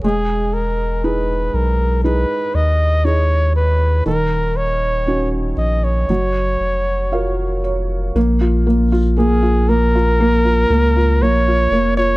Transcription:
<<
  \new Staff \with { instrumentName = "Flugelhorn" } { \time 4/4 \key ais \phrygian \tempo 4 = 59 gis'8 ais'8 b'8 ais'8 b'8 dis''8 cis''8 b'8 | ais'8 cis''8. r16 dis''16 cis''4.~ cis''16 r8 | r4 gis'8 ais'4. cis''8. cis''16 | }
  \new Staff \with { instrumentName = "Felt piano" } { \time 4/4 \key ais \phrygian << { r1 | r2. eis''8 cis''8 | r1 | } \\ { gis4 <dis' e' gis'>4 <dis' e' gis'>4 <dis' e' gis'>4 | dis4 <cis' dis' fis'>4 fis4 <eis' fis' ais'>4 | ais16 eis'16 ais16 eis'16 ais16 eis'16 ais16 eis'16 ais16 eis'16 ais16 eis'16 ais16 eis'16 ais16 eis'16 | } >> }
  \new Staff \with { instrumentName = "Sub bass" } { \clef bass \time 4/4 \key ais \phrygian e,,4. b,,8. r16 dis,4. | dis,,4. ais,,8 fis,,8 eis,,4. | ais,,2~ ais,,8 cis,8 ais,,8 eis,,8 | }
>>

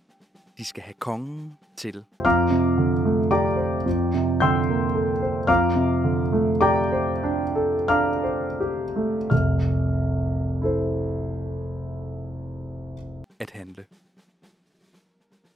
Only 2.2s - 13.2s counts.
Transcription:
<<
  \new Staff \with { instrumentName = "Grand piano" } { \time 3/4 \key f \major \tempo 4 = 48 << { <f'' bes'' d''' f'''>4 <d'' g'' bes'' d'''>4 <g'' c''' e''' g'''>4 | <f'' bes'' d''' f'''>4 <d'' g'' bes'' d'''>4 <f'' bes'' d''' f'''>4 | f'''2. | } \\ { r2. | r2. | r4 <e' a' c''>2 | } >> }
  \new Staff \with { instrumentName = "Grand piano" } { \time 3/4 \key f \major f,16 c16 d16 a16 g'16 c''16 f,16 c16 d16 bes16 a'16 c''16 | f,16 c16 d16 a16 g'16 c''16 d'16 a'16 d'16 c''16 g'16 a16 | <f,, c,>2. | }
>>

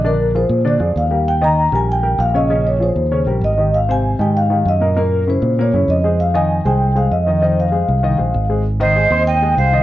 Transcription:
<<
  \new Staff \with { instrumentName = "Vibraphone" } { \time 4/4 \key f \minor \tempo 4 = 195 bes'4 c''4 d''4 f''4 | g''8 bes''4 aes''8 g''4 f''8 ees''8~ | ees''8 des''8 c''4. r8 ees''4 | f''8 aes''4 g''8 f''4 ees''4 |
bes'4 c''4 des''4 ees''4 | f''8 aes''4 g''4 f''8 ees''4 | c''8 f''2. r8 | \key aes \major r8 ees''4. g''4 f''4 | }
  \new Staff \with { instrumentName = "Flute" } { \time 4/4 \key f \minor r1 | r1 | r1 | r1 |
r1 | r1 | r1 | \key aes \major r8 c''4. ees''4 c''4 | }
  \new Staff \with { instrumentName = "Grand piano" } { \time 4/4 \key f \minor <d d' d''>4 <f f' aes'>4 <d d' d''>8 <f f' aes'>4 <g g' bes'>8~ | <g g' bes'>8 <ees ees' ees''>4 <g g' bes'>4 <g g' bes'>4 <des des' des''>8 | <des des' des''>4 <f f' aes'>4 <des des' des''>8 <g g' bes'>4 <ees ees' g'>8~ | <ees ees' g'>8 <c c' c''>4 <ees ees' g'>4 <ees ees' g'>4 <bes, bes bes'>8 |
<bes, bes bes'>4 <des des' fes'>4 <bes, bes bes'>8 <des des' fes'>4 <aes aes' c''>8~ | <aes aes' c''>8 <ees ees' ees''>4 <aes aes' c''>4 <aes aes' c''>4 <ees ees' ees''>8 | <ees ees' ees''>4 <aes aes' c''>4 <ees ees' ees''>8 <aes aes' c''>4 <aes aes' c''>8 | \key aes \major r8 <ees ees' ees''>8 <aes aes' aes''>8 <c' c'' c'''>4 <aes aes' aes''>4 <ees ees' ees''>8 | }
  \new Staff \with { instrumentName = "Fingered electric bass" } { \clef bass \time 4/4 \key f \minor bes,,4. bes,4 f,8 ees,4~ | ees,4. bes,,4. bes,,4~ | bes,,4. ees,4 bes,,8 aes,,4~ | aes,,4. aes,4. ges,4~ |
ges,4. bes,4 ges,8 f,4~ | f,4. c,4. f,4~ | f,4. c,4 bes,,8 aes,,4~ | \key aes \major aes,,4. ees,4. c,4 | }
>>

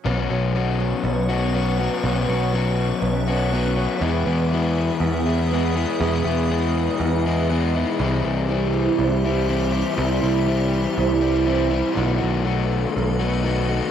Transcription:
<<
  \new Staff \with { instrumentName = "Ambient pad" } { \time 4/4 \key b \mixolydian \tempo 4 = 121 << { <b' cis'''>1~ | <b' cis'''>1 | <gis' dis'''>1~ | <gis' dis'''>1 |
<g' c'''>1~ | <g' c'''>1 | <a' b''>1 | } \\ { fis''1 | e''1 | e''1 | dis''1 |
e''1~ | e''1 | dis''1 | } >> }
  \new Staff \with { instrumentName = "Overdriven electric guitar" } { \time 4/4 \key b \mixolydian <b, fis b cis' fis'>8 <b cis' fis'>8 <fis b cis' fis'>4. <b cis' fis'>8 <fis b cis' fis'>8 <b cis' fis'>8 | <b, fis b cis' fis'>8 <b cis' fis'>8 <fis b cis' fis'>4. <b cis' fis'>8 <fis b cis' fis'>8 <b cis' fis'>8 | <e, b, e gis b e'>8 <e gis b e'>8 <e gis b e'>4. <e gis b e'>8 <e gis b e'>8 <e gis b e'>8 | <e, b, e gis b e'>8 <e gis b e'>8 <e gis b e'>4. <e gis b e'>8 <e gis b e'>8 <e gis b e'>8 |
<c e g c' e'>8 <g c' e'>8 <e g c' e'>4. <g c' e'>8 <e g c' e'>8 <g c' e'>8 | <c e g c' e'>8 <g c' e'>8 <e g c' e'>4. <g c' e'>8 <e g c' e'>8 <g c' e'>8 | <b, dis a b fis'>8 <a b fis'>8 <dis a b fis'>4. <a b fis'>8 <dis a b fis'>8 <a b fis'>8 | }
  \new Staff \with { instrumentName = "Twelve-string acoustic guitar" } { \time 4/4 \key b \mixolydian fis4 cis'8 fis8 b8 cis'8 b8 cis'8 | fis4 cis'8 fis8 b8 cis'8 b8 cis'8 | b4. b8 b4 b4 | b4. b8 b4 b8 dis'8 |
e4 e'8 e8 c'8 e'8 c'8 e'8 | e4 e'8 e8 c'8 e'8 c'8 e'8 | fis4 a8 fis8 fis8 a8 fis8 a8 | }
  \new Staff \with { instrumentName = "Clean electric guitar" } { \clef bass \time 4/4 \key b \mixolydian <b, fis b cis'>4 <b, fis b cis'>4 <b, fis b cis'>4 <b, fis b cis'>4 | <b, fis b cis'>4 <b, fis b cis'>4 <b, fis b cis'>4 <b, fis b cis'>4 | <e gis b>4 <e gis b>4 <e gis b>4 <e gis b>4 | <e gis b>4 <e gis b>4 <e gis b>4 <e gis b>4 |
<c g c' e'>4 <c g e'>4 <c g c' e'>4 <g c' e'>4 | <c g c' e'>4 <g c' e'>4 <c c' e'>4 <c g c' e'>4 | <b, fis a dis'>4 <fis a dis'>4 <b, fis a dis'>4 <b, fis a dis'>4 | }
  \new Staff \with { instrumentName = "Picked electric bass" } { \clef bass \time 4/4 \key b \mixolydian b,,8 b,,4. b,,2 | b,,8 b,,4. b,,2 | e,8 e,4. e,2 | e,8 e,4. e,2 |
c,8 c,4. c,2 | c,8 c,4. c,2 | b,,8 b,,4. b,,2 | }
>>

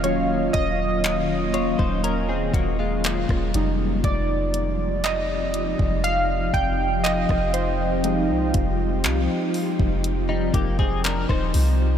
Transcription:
<<
  \new Staff \with { instrumentName = "Synth keys" } { \time 4/4 \key f \phrygian \tempo 4 = 60 << { des''8 ees''4 r2 r8 | d''4 ees''4 f''8 g''8 ees''8 c''8~ | c''4. r2 r8 | } \\ { <ges des' f'>4. r2 <g aes ees'>8 | r1 | <g aes ees'>1 | } >> }
  \new Staff \with { instrumentName = "Clean electric guitar" } { \time 4/4 \key f \phrygian r4. <f' des''>16 <ees' c''>16 <des' bes'>16 <c' aes'>16 <bes ges'>16 <aes f'>8. r8 | r1 | r2 r16 <g ees'>16 <bes g'>16 <c' aes'>16 <d' bes'>16 <ees' c''>8. | }
  \new Staff \with { instrumentName = "Ambient pad" } { \time 4/4 \key f \phrygian <ees ges bes des' f'>2.~ <ees ges bes des' f'>8 <f c' ees' f' g'>8~ | <f c' ees' f' g'>1~ | <f c' ees' f' g'>1 | }
  \new Staff \with { instrumentName = "808-style bass" } { \clef bass \time 4/4 \key f \phrygian ees,,8 ees,,4~ ees,,16 ees,,8. ees,,8. ees,,16 f,,8 | f,,4.~ f,,16 f,,8. f,,8. f,,8.~ | f,,16 c,16 f,,8 c,16 r8 f,,8. f,,8. ees,,16 c,8 | }
  \new DrumStaff \with { instrumentName = "Drums" } \drummode { \time 4/4 hh8 <hh bd>8 <hc hh>8 hh16 bd16 hh8 <hh bd>8 <hc hh>16 <bd ss>16 hh8 | <hh bd>8 hh8 <hc hh>8 hh16 bd16 hh8 <hh bd>8 <hc hh>16 <bd ss>16 hh8 | hh8 <hh bd>8 <hc hh>8 hho16 bd16 hh8 <hh bd>16 bd16 <hc hh>16 <bd ss>16 hho8 | }
>>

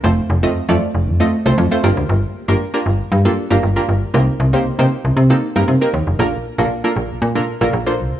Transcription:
<<
  \new Staff \with { instrumentName = "Synth pluck" } { \time 4/4 \key bes \major \tempo 4 = 117 <a c' f' a' c''>8 r16 <a c' f' a' ees''>8 <a c' f' a' d''>8. r16 <a c' f' a' ees''>8 <a c' f' a' c''>8 <a c' f' a' c''>16 <bes d' f' g' bes'>8~ | <bes d' f' g' bes'>8 r16 <bes d' f' g' bes'>8 <bes d' f' g' bes'>8. r16 <bes d' f' g' a'>8 <bes d' f' g' bes'>8 <bes d' f' g' bes'>8. | <bes c' ees' g' bes'>8 r16 <bes c' ees' g' c''>8 <bes c' ees' g' c''>8. r16 <bes c' ees' g' a'>8 <bes c' ees' g' bes'>8 <bes c' ees' g' bes'>8. | <bes d' f' a' bes'>8 r16 <bes d' f' a' bes'>8 <bes d' f' a' bes'>8. r16 <bes d' f' a' bes'>8 <bes d' f' a' bes'>8 <bes d' f' a' c''>8. | }
  \new Staff \with { instrumentName = "FM bass" } { \clef bass \time 4/4 \key bes \major f,,8 f,,8 f,16 f,16 r16 f,,16 f,8 r16 c,16 f,16 r16 g,,16 d,16 | g,,8 r16 g,,16 r8 g,,8 g,8 r16 g,,16 g,,8 g,,8 | c,8 c,8 c16 c16 r16 c,16 c8 r16 g,16 c16 r16 ees,16 f,,16 | bes,,8 r16 bes,,16 r8 bes,,8 bes,8 r16 bes,,16 bes,,8 c,8 | }
>>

